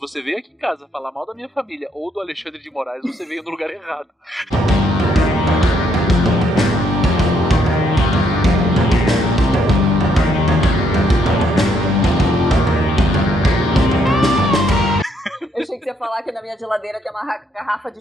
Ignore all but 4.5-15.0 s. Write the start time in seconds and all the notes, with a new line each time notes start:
Already playing: G4 A#4 D5
4.52 G1 G2, floor tom, mid tom
4.68 G1 G2 G3, kick, floor tom
5.00 floor tom
5.15 D#2 D#3 D#4, kick, floor tom
5.47 floor tom
5.62 G1 G2 G3, kick, floor tom
5.94 floor tom
6.09 F1 F2 F3, kick
6.26 floor tom, mid tom
6.40 muted picked electric bass stroke, muted distorted electric guitar stroke, floor tom
6.55 G1 G2 G3, snare, mid tom
7.03 F1 F2 F3, kick, floor tom
7.19 kick, floor tom
7.50 D#2 D#3 D#4, kick, floor tom, mid tom
7.66 floor tom
7.97 G1 G2 G3, kick, floor tom
8.13 floor tom
8.44 F1 F2 F3, kick, floor tom
8.76 floor tom, mid tom
8.90 A#1 A#2 A#3, kick, floor tom
9.07 snare, mid tom
9.37 C2 C3 C4, kick
9.53 G1 G2, floor tom, mid tom
9.69 G1 G2 G3, kick, floor tom
10.01 floor tom
10.15 D#2 D#3 D#4, kick, floor tom
10.48 floor tom
10.63 G1 G2 G3, kick, floor tom
10.94 floor tom
11.10 F1 F2 F3, kick
11.26 floor tom, mid tom
11.41 muted distorted electric guitar stroke, muted picked electric bass stroke, floor tom
11.55 G1 G2 G3, snare, mid tom
12.03 F1 F2 F3, kick, floor tom
12.20 kick, floor tom
12.50 D#2 D#3 D#4, kick, floor tom, mid tom
12.67 floor tom
12.97 G1 G2 G3, kick, floor tom
13.14 floor tom
13.43 A#1 A#2 A#3, kick, floor tom
13.75 C2 C3 C4, kick, floor tom, mid tom
13.91 floor tom
14.06 D5, high tom
14.23 snare
14.37 G1 G2 G3, mid tom
14.54 C5, snare
14.68 G1 G3 A#3 F4 G4 A#4, kick, floor tom, crash
14.99 A4